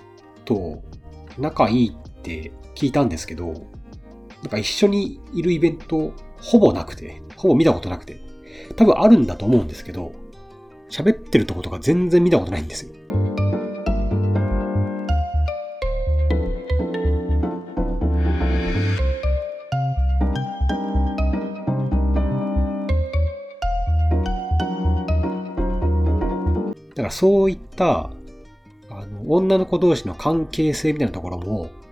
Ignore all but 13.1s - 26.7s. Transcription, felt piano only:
X:1
M:4/4
L:1/16
Q:"Swing 16ths" 1/4=123
K:Eblyd
V:1 name="Felt piano"
[G,B,DFA]3 [G,B,DFA] z2 [G,B,DFB] z [G,B,DFA]2 [G,B,DFc]6 | z8 z2 [F,CD=EA] z3 [F,CDEA]2- | [F,CD=EA]3 [F,CDEA] z2 [F,CDE=B] z [F,CDEA]2 [F,CDEG] [F,CDEA] [F,CDEA] z [F,CDEA] z | z8 z2 [G,CDEB] z3 [G,CDEB]2- |
[G,CDEB]3 [G,CDEB] z2 [G,CDEc] z [G,CDEB]2 [G,CDEd]6 | z8 z2 [_G,_DEFB] z3 [F,G,DEB]2- | [F,_G,_DEB]3 [G,DEFB] z2 [G,DEFc] z [G,DEFB]2 [G,DEF_A] [G,DEFB] [G,DEFB] z [=G,B,=DF=A] z |]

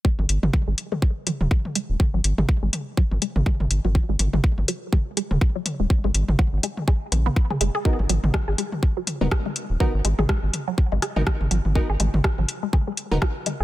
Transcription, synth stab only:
X:1
M:4/4
L:1/16
Q:"Swing 16ths" 1/4=123
K:G#m
V:1 name="Synth stab"
z16 | z16 | z16 | z16 |
[B,DFA] z8 z2 [B,DFA] z4 | [B,DFA] z8 z2 [B,DFA] z4 | [B,DFA] z8 z2 [B,DFA] z4 |]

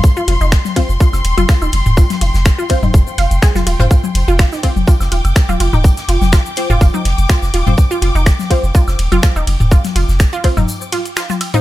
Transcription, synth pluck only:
X:1
M:4/4
L:1/16
Q:"Swing 16ths" 1/4=124
K:Cm
V:1 name="Synth pluck"
z F F E z2 F z F z2 F F E z2 | F z F z2 F F E z2 f z A F F F | F z2 F F E z2 F z F z2 F F E | z2 F z F z2 F F E z2 F z F z |
z F F E z2 F z F z2 F F E z2 | F z F z2 F F E z2 F z F F z E |]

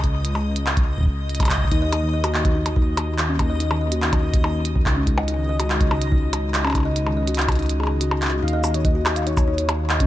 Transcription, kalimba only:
X:1
M:4/4
L:1/16
Q:1/4=143
K:Dbdor
V:1 name="Kalimba"
z16 | E e E E, e G E e E z E z4 D | E e E E, e G E e E z E z4 D | E e E E, e G E e E z E z4 D |
E e E E, e G E e E z A z G z2 G | E e E E, e G E e E z E z4 D |]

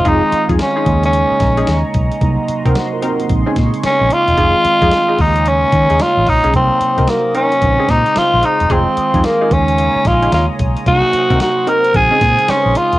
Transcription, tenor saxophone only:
X:1
M:4/4
L:1/16
Q:"Swing 16ths" 1/4=111
K:Bbm
V:1 name="Tenor saxophone"
E4 D3 D6 z3 | z12 D2 F2- | F6 E2 D4 F2 E2 | C4 B,2 D4 E2 F2 E2 |
C4 B,2 D4 F2 F2 z2 | G4 G2 B2 A4 D2 F2 |]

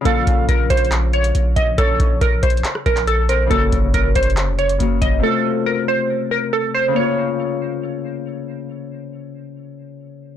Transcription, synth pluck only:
X:1
M:4/4
L:1/8
Q:1/4=139
K:Bbm
V:1 name="Synth pluck"
=A2 B c z d2 e | =A2 B c z B A B | =A2 B c z d2 e | =A2 B c z B A c |
d6 z2 | z8 |]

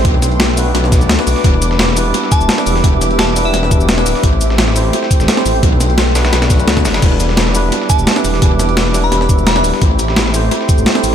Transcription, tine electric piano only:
X:1
M:4/4
L:1/16
Q:1/4=172
K:Em
V:1 name="Tine electric piano"
[A,B,DFB]6 [A,B,DFB]6- [A,B,DFB] [A,B,DFB]3 | [G,B,DEB]6 [G,B,DEB]6- [G,B,DEB] [G,B,DEB]3 | [G,B,DEB]6 [G,B,DEB]6- [G,B,DEB] [G,B,DEB]3 | [A,CEG]6 [A,CEGc]6- [A,CEGc] [A,CEGc]3 |
[A,B,DFB]6 [A,B,DFB]4 [A,B,DFB] [A,B,DFB]2 z3 | [G,B,DEB]6 [G,B,DEB]6- [G,B,DEB] [G,B,DEB]3 | [G,B,DEB]6 [G,B,DEB]6- [G,B,DEB] [G,B,DEB]3 | [A,CEGc]6 [A,CEGc]6- [A,CEGc] [A,CEGc]3 |]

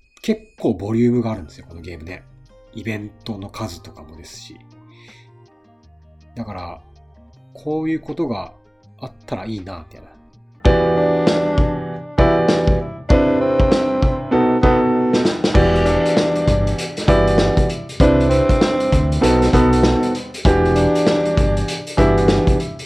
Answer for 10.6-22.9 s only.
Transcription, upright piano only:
X:1
M:4/4
L:1/8
Q:"Swing 16ths" 1/4=98
K:Em
V:1 name="Upright piano"
[E,B,FGd]4 z [E,B,FGd]2 z | [C,CDEB]4 [B,,B,^DFA] [B,,B,DFA]2 z | [E,B,FGd]4 z [E,B,FGd]2 z | [C,CDEB]4 [B,,B,^DFA] [B,,B,DFA]2 z |
[E,B,DFG]4 z [E,B,DFG]2 z |]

